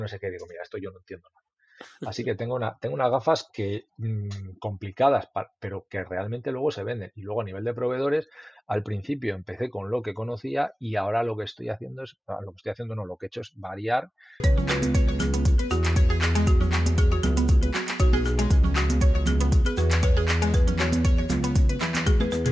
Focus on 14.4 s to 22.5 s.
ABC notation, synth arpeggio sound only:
X:1
M:4/4
L:1/16
Q:"Swing 16ths" 1/4=118
K:C#m
V:1 name="Synth arpeggio sound"
z C F z c c z B, z B F z c G z G, | z C F z c c z B, z B F z c G z G, | z C F z c c z B, z B F z c G z G, | z C F z c c z B, z B E z F G z G |]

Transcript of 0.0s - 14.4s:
no sé qué. Digo, mira, esto yo no entiendo nada. Así que tengo, una, tengo unas gafas que mm, complicadas, pero que realmente luego se venden. Y luego a nivel de proveedores, al principio empecé con lo que conocía y ahora lo que estoy haciendo es, ah, lo que estoy haciendo no, lo que he hecho es variar